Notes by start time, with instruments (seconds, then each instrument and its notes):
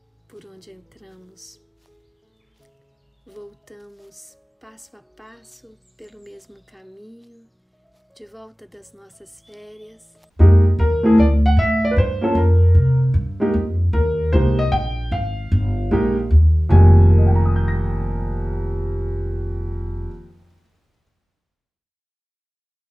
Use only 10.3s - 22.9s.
10.39 upright bass F2, grand piano G#3 A#3 D#4 G4
10.79 upright bass D#2, grand piano A#4
11.03 grand piano A3 C4 E4 G#4
11.18 upright bass D2, grand piano D5
11.46 grand piano F#5
11.57 upright bass A2, grand piano E5
11.85 grand piano D5
11.91 grand piano B4
11.97 upright bass G2, grand piano C5
12.21 grand piano A#3 C#4 F4 A4
12.35 upright bass F2, grand piano A#4
12.75 upright bass C3
13.14 upright bass G2
13.40 grand piano G#3 A#3 D#4 G4
13.54 upright bass F2
13.93 upright bass D#2, grand piano A#4
14.33 upright bass C2, grand piano G#3 A#3 D#4 G4 C5
14.59 grand piano D#5
14.72 upright bass A#1, grand piano G5
15.12 upright bass G#1, grand piano F5
15.52 upright bass G1
15.91 upright bass A#1, grand piano G#3 A#3 D#4 G4
16.31 upright bass D#2
16.69 upright bass F1, grand piano F2 D#3 G3 G#3 A#3 G#5
17.11 grand piano A#4
17.18 grand piano D#5
17.27 grand piano G5
17.36 grand piano A#5
17.45 grand piano D#6
17.56 grand piano G6
17.68 grand piano A#6